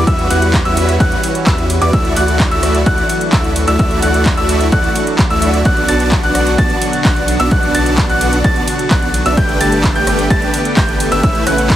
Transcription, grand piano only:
0.07 E6
0.30 F#6
0.65 E6
1.00 F#6
1.47 E6
1.82 D6
1.93 E6
2.16 F#6
2.51 E6
2.86 F#6
3.33 E6
3.68 E6
3.79 E6
4.03 F#6
4.37 E6
4.72 F#6
5.30 E6
5.65 F#6
5.89 A6
6.23 F#6
6.58 A6
7.05 F#6
7.40 E6
7.51 F#6
7.75 A6
8.09 F#6
8.44 A6
8.91 F#6
9.26 E6
9.37 G6
9.61 A6
9.96 G6
10.30 A6
10.77 G6
11.12 E6
11.23 E6
11.47 F#6

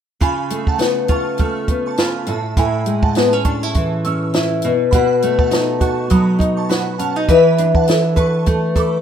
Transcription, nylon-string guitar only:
0.21 C#3 F4
0.50 A3
0.78 B3
1.09 F4
1.40 A3
1.69 B3
1.99 F4
2.27 A2
2.57 A2 E4
2.86 G#3
3.16 B3
3.33 C#4
3.45 D4
3.63 E4
3.76 E3
4.06 C#4
4.35 E4
4.65 B2
4.94 B2 F#4
5.23 A3
5.51 D#4
5.81 F#4
6.10 F#3
6.39 D#4
6.70 F#4
6.99 C#4
7.16 D#4
7.29 E3 B4
7.59 D4
7.88 A4
8.16 B4
8.47 A3
8.75 A4

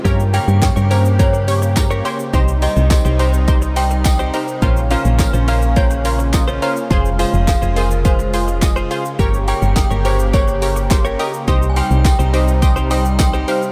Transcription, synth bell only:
0.34 G5
0.62 G5
0.91 C5
1.19 C#5
2.62 D#5
2.91 D#5
3.20 C5
3.77 G5
4.05 G5
4.34 C5
4.91 F5
5.48 F5
5.77 C#5
7.19 F5
7.48 F5
7.77 A#4
8.05 C5
9.48 G5
9.77 G5
10.05 C5
10.34 C#5
11.70 G#5
11.77 G5
12.05 G5
12.34 C5
12.91 G5
13.19 G5
13.48 C5

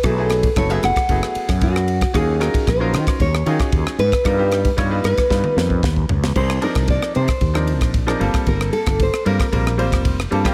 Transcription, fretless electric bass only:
0.04 B1
0.56 F#1
0.83 F#1
0.96 muted fretless electric bass stroke
1.09 F#1
1.36 muted fretless electric bass stroke
1.49 F#2
2.15 D#2
2.54 muted fretless electric bass stroke
2.67 A#1
2.93 D#3
3.20 D#2
3.46 D#3
3.60 muted fretless electric bass stroke
3.72 D#2
3.98 G#2
4.25 G2
4.78 G2
5.04 G2
5.31 G2
5.56 F2
5.83 D#2
6.09 C#2
6.36 C2
6.75 C2
7.16 C3
7.41 D#2
7.81 A#1
8.21 G1
8.34 muted fretless electric bass stroke
8.47 G1
8.87 G1
9.26 G2
9.53 A#1
9.92 F1
10.32 G2
10.45 muted fretless electric bass stroke

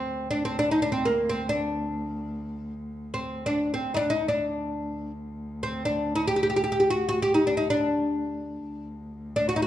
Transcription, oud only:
Already playing: C4
0.31 D4
0.45 C4
0.59 D4
0.71 D#4
0.82 D4
0.92 C4
1.05 A#3
1.29 C4
1.49 D4
3.14 C4
3.46 D4
3.74 C4
3.94 D4 D#4
4.10 D#4
4.28 D4
5.63 C4
5.85 D4
6.16 D#4
6.28 G4
6.36 G4
6.43 G4
6.50 G4
6.56 G4
6.64 G4
6.72 G4
6.80 G4
6.90 F#4
7.09 F#4
7.22 G4
7.34 D#4
7.47 D4
7.57 D#4
7.70 D4
9.36 D4
9.49 F#4
9.56 D#4
9.62 F#4

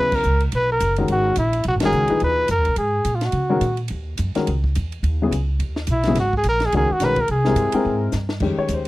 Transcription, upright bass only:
Already playing: D#2
0.25 C#2
0.53 B1
0.81 F#1
1.09 G#1
1.37 A#1
1.65 B1
1.75 G#1
1.83 F#1
1.92 C#2
2.10 muted upright bass stroke
2.22 D#2
2.49 F#2
2.58 D#2
2.67 B1
2.76 G#2
3.05 A#2
3.33 C#3
3.61 A#2
3.90 D#2
4.19 F#2
4.37 muted upright bass stroke
4.48 C#2
4.76 E2
5.03 D#2
5.31 C#2
5.59 D#2
5.88 B1
6.16 G#1
6.44 A#1
6.73 C#2
6.90 muted upright bass stroke
7.00 B1
7.29 C2
7.55 G2
7.73 muted upright bass stroke
7.85 G#2
8.13 G2
8.40 F2
8.57 muted upright bass stroke
8.69 D#2

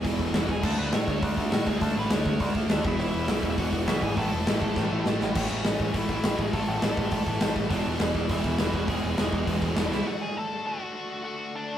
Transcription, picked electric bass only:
0.05 E1
0.19 E1
0.34 E1
0.48 E1
0.63 D2
0.78 D2
0.93 A2
1.08 D2
1.22 D2
1.37 D2
1.52 A2
1.67 D2
1.81 D2
1.96 A1
2.11 D2
2.25 D2
2.40 D2
2.55 D2
2.69 D#2
2.84 E1
2.99 E1
3.14 E1
3.29 B1
3.43 E1
3.58 E1
3.73 E1
3.88 B1
4.02 G#1
4.17 A1
4.32 E1
4.48 A1
4.62 A1
4.77 A1
4.92 A1
5.06 A1
5.21 A1
5.35 A1
5.51 A1
5.65 A1
5.80 A1
5.94 A1
6.09 A1
6.24 A1
6.39 A1
6.53 A1
6.68 A1
6.83 A1
6.97 A1
7.12 A1
7.27 A1
7.41 A1
7.56 A1
7.70 E1
7.85 E1
8.00 E1
8.15 E1
8.29 E1
8.45 E1
8.59 E1
8.73 E1
8.88 E1
9.03 E1
9.18 E1
9.33 E1
9.47 E1
9.62 E1
9.76 E1
9.91 C#2

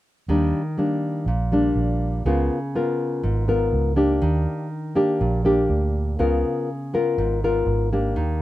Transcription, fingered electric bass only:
0.28 D#2
1.26 A#1
1.75 A#1
2.25 C#2
3.24 G#1
3.73 C#2
4.22 D#2
5.21 A#1
5.69 D2
6.19 C#2
7.18 G#1
7.66 G#1
8.16 D#2

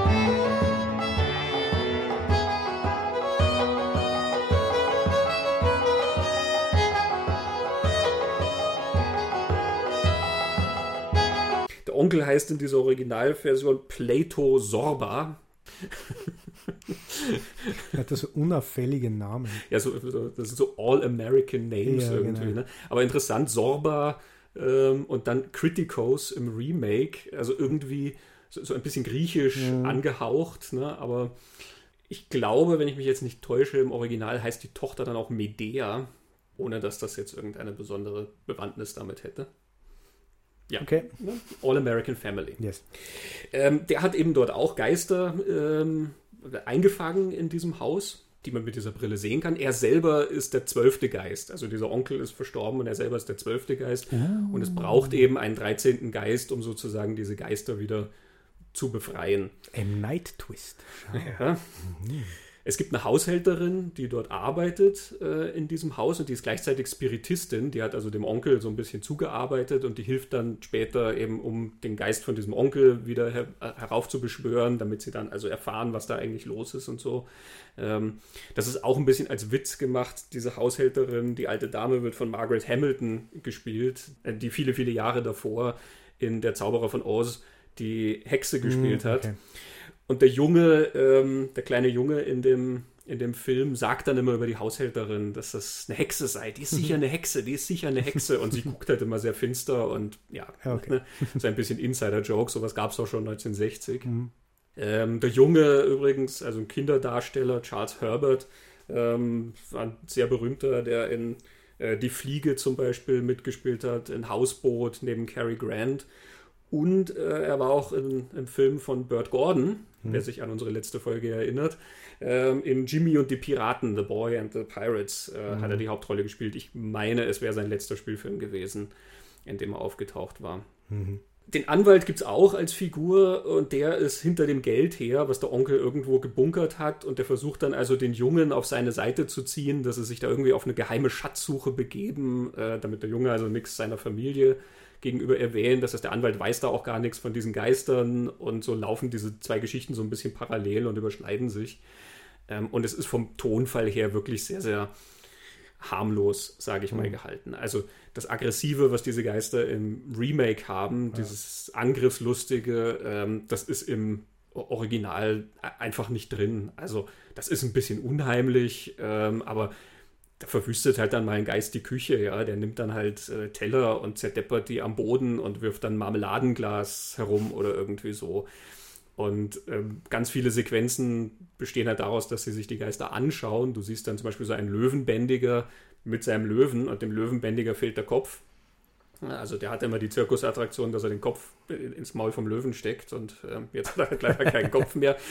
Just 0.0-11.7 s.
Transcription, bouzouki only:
0.04 A2 D3 A3 E4
0.13 D3 A3 E4
0.34 D3 A3 E4
0.43 A2 D3 A3 E4
0.61 A2 E3 C#4 E4
0.71 E3 C#4 E4
0.89 E3 C#4 E4
0.99 A2 E3 C#4 E4
1.17 A2 D3 A3 F#4
1.26 D3 A3 F#4
1.45 D3 A3 F#4
1.53 A2 D3 A3 F#4
1.71 B2 D#3 A3 F#4
1.81 D#3 A3 F#4
2.01 D#3 A3 F#4
2.09 B2 D#3 A3 F#4
2.28 G#2 E3 B3 E4
2.66 G#2 E3 B3 E4
2.84 G#2 E3 B3 E4
3.20 E3 B3 E4
3.39 B2 D#3 B3 F#4
3.78 B2 D#3 B3 F#4
3.95 B2 D#3 B3 F#4
4.33 D#3 B3 F#4
4.49 A2 E3 C#4 E4
4.87 A2 E3 C#4 E4
5.05 A2 E3 C#4 E4
5.43 E3 C#4 E4
5.60 B2 F#3 C#4 D#4
5.97 B2 F#3 C#4 D#4
6.17 B2 F#3 C#4 D#4
6.54 F#3 C#4 D#4
6.72 G#2 E3 B3 E4
7.09 G#2 E3 B3 E4
7.27 G#2 E3 B3 E4
7.64 E3 B3 E4
7.83 A2 E3 C#4 E4
8.21 A2 E3 C#4 E4
8.40 A2 E3 C#4 E4
8.77 E3 C#4 E4
8.95 G#2 D#3 B3 F#4
9.30 G#2 D#3 B3 F#4
9.49 G#2 D#3 B3 F#4
9.85 D#3 B3 F#4
10.03 G#2 E3 B3 E4
10.40 G#2 E3 B3 E4
10.58 G#2 E3 B3 E4
10.95 E3 B3 E4
11.14 G#2 E3 B3 E4
11.51 G#2 E3 B3 E4

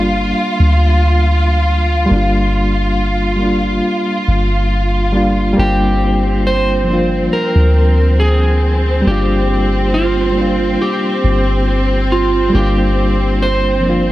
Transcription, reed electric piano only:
Already playing: G3 A#3 D4 F4
2.06 G3 A#3
2.12 D4 F4
3.36 G3 A#3
3.42 D4 F4
5.12 G3 A#3 D4
5.17 F4
5.53 G3 A#3
5.60 D4 F4
6.84 F3 A#3
6.90 D4 F4
9.01 G3 A#3
9.08 D4 F4
10.32 G3 A#3
10.38 D4 F4
12.50 G3 A#3
12.56 D4 F4
13.80 F3 A#3
13.86 D4 F4

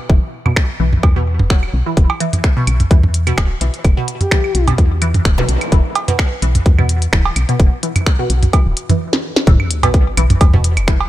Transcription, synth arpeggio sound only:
0.10 E3
0.46 B2
0.80 E3
1.16 B2
1.50 F#3
1.86 E3
2.20 E3
2.57 B2
2.91 E3
3.27 B2
3.61 E3
3.97 B2
4.31 E3
4.68 B2
5.02 E3
5.38 B2
5.72 E3
6.08 B2
6.42 E3
6.79 B2
7.13 E3
7.49 B2
7.83 E3
8.19 B2
8.53 E3
8.90 E3
9.47 E3
9.83 B2
10.17 E3
10.54 B2
10.88 E3

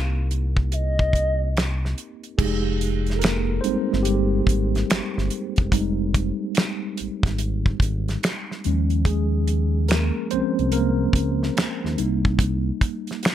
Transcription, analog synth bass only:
Already playing: C2
2.40 F1
3.67 G1
3.93 G1
4.48 G#1
4.92 G1
5.18 G1
5.59 E1
5.73 F1
7.00 G#1
7.24 G#1
7.81 G#1
8.66 D#2
10.33 C2
10.59 C2
11.14 C#2
11.58 D#2
11.85 D#2
12.00 C2

